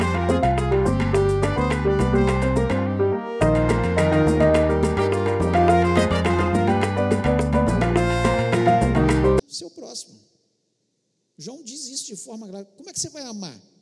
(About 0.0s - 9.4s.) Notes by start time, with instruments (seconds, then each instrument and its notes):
Already playing: fingered electric bass F2
0.00 horn section G4 C5, high bongo, high conga, high timbale, claves, maracas
0.14 grand piano F4 F5, horn section G4 A#4, high bongo, high conga, high timbale
0.29 grand piano C4 C5, horn section F4 G#4, high bongo, high conga, maracas
0.42 fingered electric bass C2, grand piano F4 F5, high bongo, high timbale, claves, maracas
0.58 horn section F4 G#4, high bongo, high conga, maracas
0.71 grand piano G3 G4, horn section D4 F4, high conga, high timbale
0.85 fingered electric bass G1, grand piano C4 C5, horn section C4 G4, high bongo, low bongo, high conga, maracas
1.00 high bongo, high conga, high timbale, claves, maracas
1.13 grand piano G3 G4, horn section D4 G4, high bongo, high conga, maracas
1.29 high bongo, high conga, maracas
1.42 grand piano D4 D5, horn section B4 D5, high bongo, high conga, high timbale, claves, maracas
1.56 fingered electric bass D2, grand piano B3 B4, horn section G#4 C5, high bongo, maracas
1.70 horn section B4, high bongo, high conga, high timbale, claves, maracas
1.74 horn section G4
1.85 grand piano G3 G4, horn section B4 D5, high conga
1.99 fingered electric bass C2, grand piano B3 B4, high bongo, low bongo, high conga, high timbale, maracas
2.13 grand piano G3 G4, horn section G4 C5, high bongo, high conga, maracas
2.27 high bongo, high timbale, claves, maracas
2.42 grand piano C4 C5, high bongo, high timbale, maracas
2.56 grand piano A#3 A#4, horn section G4 A#4, high bongo, high conga, maracas
2.70 fingered electric bass G2, grand piano C4 C5, horn section D4 F4, high bongo, high conga, high timbale, claves, maracas
2.86 horn section D#4 G4
2.99 grand piano G3 G4
3.12 grand piano A#3 A#4, horn section G4
3.17 horn section A#4
3.40 fingered electric bass A#1, grand piano D#3 D#4 D#5, horn section F4, high bongo, high conga, maracas
3.45 horn section C5
3.55 high conga, high timbale, maracas
3.68 grand piano A#3 A#4, high bongo, high conga, high timbale, claves, maracas
3.84 fingered electric bass F2, high bongo, high conga, high timbale, maracas
3.97 grand piano D#3 D#4 D#5, horn section F4 A#4, high bongo, high conga, low conga, high timbale, claves, maracas
4.11 grand piano D#3 D#4 D#5, high bongo, high conga, high timbale, maracas
4.26 fingered electric bass D#2, high bongo, low bongo, high conga, low timbale, maracas
4.39 grand piano D#3 D#4 D#5, horn section D#4, high bongo, high conga, high timbale, maracas
4.44 horn section G4
4.54 high bongo, high conga, high timbale, claves, maracas
4.69 grand piano G3 G4 A#4, high conga, maracas
4.83 high bongo, high conga, high timbale, maracas
4.97 fingered electric bass G2, grand piano G3 G4 A#4, horn section D#4 G4, high bongo, high timbale, claves, maracas
5.12 horn section A#3 F4, high bongo, high conga, maracas
5.26 grand piano G3 G4 A#4, high bongo, high conga, high timbale, maracas
5.40 fingered electric bass F2, horn section D#4 G4, high bongo, low bongo, high conga, low timbale, maracas
5.54 grand piano F3 F4 F5, high bongo, high conga, high timbale, claves, maracas
5.68 grand piano F3 F4 F5, horn section F4 A#4, high bongo, high conga, maracas
5.82 horn section G#4 C5, high conga, high timbale, maracas
5.96 grand piano G#3 G#4 C5, horn section C5 D#5, high bongo, high conga, high timbale, claves, maracas
6.10 fingered electric bass F2, horn section A#4 D5, high bongo, high conga, high timbale, maracas
6.25 grand piano F3 F4 F5, horn section G#4 C5, high bongo, high conga, low conga, high timbale, claves, maracas
6.39 grand piano F3 F4 F5, high bongo, high conga, low conga, high timbale, maracas
6.53 fingered electric bass G2, horn section F4 A#4, high bongo, low bongo, high conga, maracas
6.67 grand piano G3 G4 G5, horn section G4 B4, high bongo, high conga, high timbale, maracas
6.81 high bongo, high conga, high timbale, claves, maracas
6.96 grand piano B3 B4 D5, high conga, maracas
7.11 high bongo, high conga, high timbale, maracas
7.24 fingered electric bass D2, grand piano B3 B4 D5, high bongo, high timbale, claves, maracas
7.39 high bongo, high conga, maracas
7.53 grand piano B3 B4 D5, high bongo, high conga, high timbale, maracas
7.66 fingered electric bass A#1, horn section G4 B4, high bongo, low bongo, low timbale, maracas
7.72 low conga
7.81 grand piano F3 F4 F5, high bongo, low conga, high timbale, claves, maracas
7.96 grand piano F3 F4 F5, horn section F4 C5, high bongo, high conga, maracas
8.10 high conga, high timbale, maracas
8.24 grand piano A#3 A#4 C5, high bongo, high conga, high timbale, claves, maracas
8.38 fingered electric bass A#2, high bongo, high conga, high timbale, maracas
8.52 grand piano F3 F4 F5, horn section F4 A#4, high bongo, high conga, low conga, high timbale, claves, maracas
8.66 grand piano F3 F4 F5, high bongo, high conga, low conga, high timbale, maracas
8.81 fingered electric bass C2, high bongo, low bongo, high conga, low timbale, maracas
8.95 grand piano D#3 D#4 D#5, horn section D#4 G4, high bongo, high conga, high timbale, maracas
9.09 high bongo, high conga, high timbale, claves, maracas
9.23 grand piano G3 G4 C5, high conga, maracas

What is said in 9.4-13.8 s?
seu próximo. João diz isso de forma clara. Como é que você vai amar